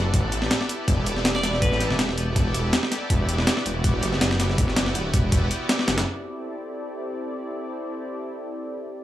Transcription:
Already playing: F#1 B3 D4 F#4 A4 D5
0.14 A1 B3 E4 G4 A4 D5, kick, closed hi-hat
0.32 closed hi-hat
0.42 snare
0.51 snare, closed hi-hat
0.61 snare
0.69 closed hi-hat
0.79 B3 E4 G4 A4 D5
0.88 E1, kick, closed hi-hat
1.06 closed hi-hat
1.16 snare
1.25 snare, closed hi-hat
1.35 D5, snare
1.43 B3 E4 G4 A4 D5, snare, closed hi-hat
1.53 snare
1.61 A1 B3 E4 G4 A4 B4 D5, kick, closed hi-hat
1.72 snare
1.80 snare, closed hi-hat
1.90 E1, snare
1.99 snare, closed hi-hat
2.09 snare
2.18 closed hi-hat
2.27 B3 E4 G4 A4 D5
2.36 kick, closed hi-hat
2.54 closed hi-hat
2.73 snare, closed hi-hat
2.83 snare
2.91 B3 E4 G4 A4 D5, snare, closed hi-hat
3.10 E1 B3 E4 F#4 G4 D5, kick, closed hi-hat
3.29 closed hi-hat
3.38 snare
3.47 snare, closed hi-hat
3.57 snare
3.66 E1, closed hi-hat
3.76 B3 E4 F#4 G4 D5
3.84 kick, closed hi-hat
4.03 F#1, closed hi-hat
4.13 snare
4.21 snare, closed hi-hat
4.31 snare
4.40 B3 E4 F#4 G4 D5, snare, closed hi-hat
4.50 snare
4.58 B3 E4 F#4 G4 D5, kick, closed hi-hat
4.68 snare
4.76 snare, closed hi-hat
4.86 snare
4.95 D1, closed hi-hat
5.14 E1, kick, closed hi-hat
5.23 B3 E4 F#4 G4 D5
5.32 kick, closed hi-hat
5.51 closed hi-hat
5.61 B3 E4 F#4 G4 D5
5.69 snare, closed hi-hat
5.79 snare
5.88 F#1, snare, closed hi-hat
5.98 snare, closed hi-hat
6.06 C4 E4 G4 A4 D5

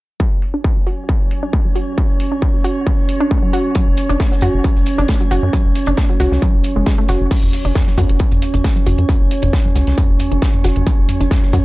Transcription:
0.20 F#3 C#4, kick
0.42 open hi-hat
0.54 D4
0.64 A3, kick
0.76 F#3
0.87 F#4, open hi-hat
1.09 F#3, kick
1.31 open hi-hat
1.43 D4
1.53 A3, kick
1.65 F#3
1.75 F#4, open hi-hat
1.98 F#3, kick
2.20 open hi-hat
2.32 D4
2.42 A3, kick
2.54 F#3
2.64 F#4, open hi-hat
2.87 F#3, kick
3.09 open hi-hat
3.20 D4
3.31 A3, kick
3.43 F#3
3.53 F#4, open hi-hat
3.75 F#3, kick, closed hi-hat
3.87 F#1
3.97 closed hi-hat, open hi-hat
4.09 F#1 D4, closed hi-hat
4.20 A3, kick, snare, closed hi-hat
4.31 F#3, snare
4.41 F#2 F#4, closed hi-hat, open hi-hat
4.54 F#1
4.64 F#3, kick, closed hi-hat
4.76 F#1, closed hi-hat
4.86 closed hi-hat, open hi-hat
4.98 F#1 D4, closed hi-hat
5.08 A3, kick, snare, closed hi-hat
5.21 F#3, closed hi-hat
5.31 F#1 F#4, closed hi-hat, open hi-hat
5.43 F#2
5.53 F#3, kick, closed hi-hat
5.65 F#1
5.75 closed hi-hat, open hi-hat
5.86 F#1 D4, closed hi-hat
5.97 A3, kick, snare, closed hi-hat
6.09 F#3
6.20 C#2 F#4, snare, closed hi-hat, open hi-hat
6.32 C#2, snare
6.42 F#3, kick, closed hi-hat
6.54 F#1
6.64 closed hi-hat, open hi-hat
6.76 F#1 G#3
6.86 G#3, kick, snare, closed hi-hat
6.98 A3
7.09 F#1 F#4, snare, closed hi-hat, open hi-hat
7.21 F#1
7.31 F#3 C#4, kick, closed hi-hat, crash
7.43 F#1, mid tom
7.53 closed hi-hat, open hi-hat
7.65 F#1 D4, closed hi-hat
7.75 A3, kick, snare, closed hi-hat, mid tom
7.87 F#3, snare
7.98 F#2 F#4, kick, closed hi-hat, mid tom, open hi-hat
8.09 F#1, closed hi-hat
8.19 F#3, kick, closed hi-hat
8.32 F#1, closed hi-hat, mid tom
8.42 closed hi-hat, open hi-hat
8.54 F#1 D4, closed hi-hat, mid tom
8.64 A3, kick, snare, closed hi-hat
8.76 F#3, closed hi-hat
8.86 F#1 F#4, closed hi-hat, mid tom, open hi-hat
8.98 F#2, closed hi-hat
9.09 F#3, kick, closed hi-hat, mid tom
9.21 F#1
9.31 closed hi-hat, open hi-hat
9.42 F#1 D4, closed hi-hat, mid tom
9.53 A3, kick, snare, closed hi-hat
9.65 F#3, mid tom
9.75 C#2 F#4, snare, closed hi-hat, open hi-hat
9.87 C#2, snare, closed hi-hat
9.98 F#3, kick, closed hi-hat, mid tom
10.09 F#1
10.20 closed hi-hat, mid tom, open hi-hat
10.32 F#1 D4, closed hi-hat
10.42 A3, kick, snare, closed hi-hat
10.54 F#3, mid tom
10.64 F#1 F#4, snare, closed hi-hat, open hi-hat
10.76 F#1, closed hi-hat, mid tom
10.87 F#3, kick, closed hi-hat
10.98 F#1
11.09 closed hi-hat, mid tom, open hi-hat
11.21 F#1 D4, closed hi-hat
11.31 A3, kick, snare, closed hi-hat, mid tom
11.43 F#3, snare
11.53 F#2 F#4, kick, closed hi-hat, open hi-hat

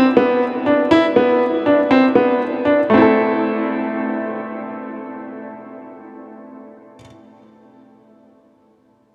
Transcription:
0.17 B3
0.66 D4
0.91 E4
1.16 B3
1.66 D4
1.91 C4
2.15 B3
2.65 D4
2.90 A3 C4
2.98 E4
3.02 A4

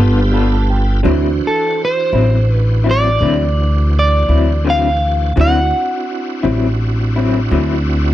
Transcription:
Already playing: G1 F4 G4 A4 B4
0.00 B3
0.31 G3 B3 F4 A4 B5
0.52 A5
0.70 G5
1.03 D2 D3 E3 F#3 C4 D4 E4 F#4 C5
1.47 A4
1.85 C5
2.13 A1 F#3 C4 E4
2.52 B4
2.84 F#3 C4 E4
2.91 D5
3.21 D2 D3 F#3 C4 E4
3.99 D5
4.29 D2 F#3 C4 E4
4.65 D3 F#3 C4 E4
4.70 F5
5.36 D2 D3 F#3 C4 D4 E4 F#4 D5
5.41 F#5
6.43 A1 F#3 C4 E4
7.16 F#3 C4 E4
7.51 D2 D3 F#3 C4 E4
7.63 E5

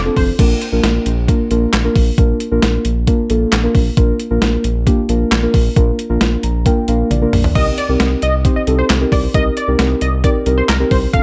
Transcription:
0.05 C4 D4 F4 A4
0.16 F1 C5, kick, open hi-hat
0.39 A#1 A#3 D4 F4 A#4, kick, closed hi-hat, crash
0.61 closed hi-hat
0.72 A#1 A#3 D4 F4 A#4
0.83 A#1, snare, closed hi-hat
1.06 A#1, closed hi-hat
1.28 A#3 D4 F4 A#4, kick, closed hi-hat
1.51 A#1 A#3 D4 F4 A#4, closed hi-hat
1.73 A#1, snare, clap, closed hi-hat
1.85 A#3 D4 F4 A#4
1.96 A#1, kick, open hi-hat
2.18 A#1 A#3 D4 F4 A#4, kick, closed hi-hat
2.40 closed hi-hat
2.52 A#1 A#3 D4 F4 A#4
2.62 A#1, snare, closed hi-hat
2.85 A#1, closed hi-hat
3.07 A#3 D4 F4 A#4, kick, closed hi-hat
3.30 A#1 A#3 D4 F4 A4, closed hi-hat
3.52 A#1, snare, clap, closed hi-hat
3.63 A#3 D4 F4 A#4
3.75 A#1, kick, open hi-hat
3.97 A#1 A#3 D4 F4 A#4, kick, closed hi-hat
4.20 closed hi-hat
4.31 A#1 A#3 D4 F4 A#4
4.42 A#1, snare, closed hi-hat
4.64 A#1, closed hi-hat
4.87 A#3 D4 F4 G4, kick, closed hi-hat
5.09 A#1 A#3 D4 F4 A#4, closed hi-hat
5.31 A#1, snare, clap, closed hi-hat
5.43 A#3 D4 F4 A#4
5.54 A#1, kick, open hi-hat
5.76 A#1 A#3 D4 F4 A#4, kick, closed hi-hat
5.99 closed hi-hat
6.10 A#1 A#3 D4 F4 A#4
6.21 A#1, snare, closed hi-hat
6.43 A#1 A#5, closed hi-hat
6.66 A#3 D4 F4 A#4 G5, kick, closed hi-hat
6.88 A#1 A#3 D4 F4 A#4 F5, closed hi-hat
7.11 A#1 D5, closed hi-hat, high tom
7.22 A#3 D4 F4 A#4
7.33 A#1, mid tom, open hi-hat
7.44 floor tom
7.55 C2 C4 D#4 G4 A#4 D#5, kick, crash
7.78 D5, closed hi-hat
7.89 C2 C4 D#4 G4 A#4
8.00 C2, snare, closed hi-hat
8.22 C2 D#5, closed hi-hat
8.45 C4 D#4 G4 C5, kick, closed hi-hat
8.56 D#5
8.67 C2 C4 D#4 G4 A4, closed hi-hat
8.79 C5
8.90 C2, snare, clap, closed hi-hat
9.01 C4 D#4 G4 A#4
9.12 C2 D5, kick, open hi-hat
9.34 C2 C4 D#4 G4 A#4 D#5, kick, closed hi-hat
9.57 D5, closed hi-hat
9.68 C2 C4 D#4 G4 A#4
9.79 C2, snare, closed hi-hat
10.01 C2 D#5, closed hi-hat
10.24 C4 D#4 G4 A#4 D5, kick, closed hi-hat
10.46 C2 C4 D#4 G4 A#4, closed hi-hat
10.58 C5
10.69 C2 A#4, snare, clap, closed hi-hat
10.80 C4 D#4 G4 A#4
10.91 C2 C5, kick, open hi-hat
11.13 F1 C4 D4 F4 A4 F5, kick, closed hi-hat

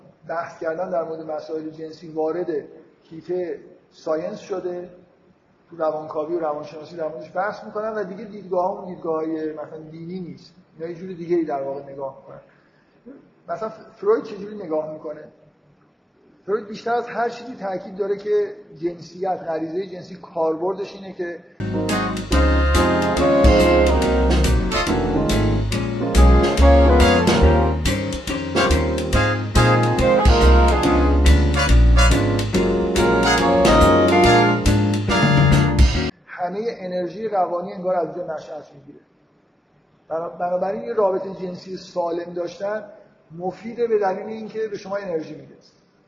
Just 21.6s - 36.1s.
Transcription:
Already playing: G#1 G#2 F#3 C4 D#4
21.73 F#3 A#3 C4 D#4
21.89 G#2 F#3 C4 D#4 F#4 G#4 C5 D#5, hi-hat pedal, ride
22.17 ride
22.31 C#2 C#3 F3 G#3 C4 C#4 D#4 F4 C5 D#5 F5, ride
22.73 F2 C3 C#3 F3 G#3 C4 D#4 G#4, hi-hat pedal, ride
23.02 ride
23.16 D#2 C#3 F3 G#3 C4 C#4 D#4 F4, ride
23.20 C#5
23.43 F3 G#3 C4 C#4 D#4 F4 C5, muted upright bass stroke, kick, crash
23.58 C#2 C#3 F3 C4 D#4, hi-hat pedal
23.86 D#3 F#3 A#3 C4 D#4 A#4, ride
24.01 C2 C3 F#3 A#3 D#4, ride
24.29 D#3 F#3 A#3 C4 D#4, snare
24.43 A#1 C3 F#3 A#3 D#4, hi-hat pedal, ride
24.59 F#1
24.71 D#1 F4 A4 C#5 D#5, ride
24.86 F1 F2 D#3 E3 A3 A#3 C#4 D4 F#4, ride
25.14 D#3 G#3 A3 C#4 F4
25.29 G#1 F2 D#3 A3 C#4, hi-hat pedal, ride
25.71 A#1 A#2 F3 G#3 C#4, ride
26.00 F3 G#3 A#3 C#4 F4
26.15 B1 A#2 C#3 F3 G#3 A#3 C#4 G#4, hi-hat pedal, ride
26.42 muted upright bass stroke, snare
26.57 C#2 A#2 F3 G#3 C#4, ride
26.61 A#3 F4 G#4 C#5
26.85 F3 G#3 A#3 B3 C#4 F4
26.89 C#4 F4 B4
27.00 F2 A#2 F3 G#3 C#4 G#4 A#4 C#5 F5, hi-hat pedal, ride
27.19 A4
27.27 C#3 G3 A#3 C#4 F4 A#4, snare, ride
27.41 D#2 D#3 G3 A#3 C4 C#4 F4 G4 C5
27.85 G2 D#3 C#4 G4 C5, hi-hat pedal, ride
28.12 muted upright bass stroke, ride
28.27 F2 D#3 C#4 G4 C5, ride
28.54 G3 A#3 C4 C#4 F4 G4 C5 C#5 F5, snare
28.70 D#2 D#3 C#4 G4 C5, hi-hat pedal, ride
28.98 ride
29.13 G#2 F3 C4 D#4 G#4 C5 D#5 F5, ride
29.54 G#2 A#2 D#3 F3 G#3 C4 D#4 G#4 C5 D#5 F5, hi-hat pedal, ride
29.83 ride
29.97 G#2 C3 D#3 F3 G#3 C4 D#4 F4 C5, ride
30.18 G#4
30.25 D#3 F3 G#3 A#3 D#4 F4 A#4, kick, crash
30.40 C2 G#2 F3 C4 D#4, hi-hat pedal
30.68 B2 F3 G#3 B3 D4 G#4, ride
30.83 C#2 C#3 F3 G#3 B3 C#4 D4 F4, ride
31.24 D2 C#3 F3 B3 D4, hi-hat pedal, ride
31.54 B4 C#5 D5 F5, ride
31.66 A#1 C#3 F3 B3 D4, ride
31.96 B4 C#5 D5 F5
32.10 G#1 C#3 F3 G#3 B3 C#4 D4 F4, hi-hat pedal, ride
32.39 ride
32.53 F#1 F#3 G#3 A#3 C#4 F4 G#4, ride
32.82 muted upright bass stroke
32.95 A#1 C#3 F3 F#3 G#3 A#3 C#4 F4 G#4 A#4, hi-hat pedal, ride
33.23 G#4 A#4 F5 F#5, ride
33.37 F2 F3 F#3 A#3 C#4 F4 G#4 C#5, ride
33.53 C#2
33.65 A#1 F3 A#3 C#4 D#4 G#4 A#4 D#5, snare, ride
33.80 F#2 F#3 G#3 A#3 C#4 F4 G#4, hi-hat pedal
34.08 G#3 D4 F4 G#4 A#4 F5, ride
34.22 A#2 F3 G#3 A#3 D4 F4 G#4 A#4 D5 F5, ride
34.65 G#2 A#2 G#3 D4 F4, hi-hat pedal, ride
34.93 ride
35.07 F#2 A#2 G#3 D4 F4 G#4 A#4 D5 F5, snare
35.22 mid tom
35.37 floor tom
35.50 F2 A#2 G#3 D4 F4, snare, hi-hat pedal
35.66 D2
35.78 A#1, kick, crash
35.94 D#2 D#3 A#3 C#4 F#4

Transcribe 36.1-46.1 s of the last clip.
همه انرژی روانی انگار از اونجا نشأت می‌گیره. بنابراین یه رابطه جنسی سالم داشتن مفیده به دلیل اینکه به شما انرژی میده.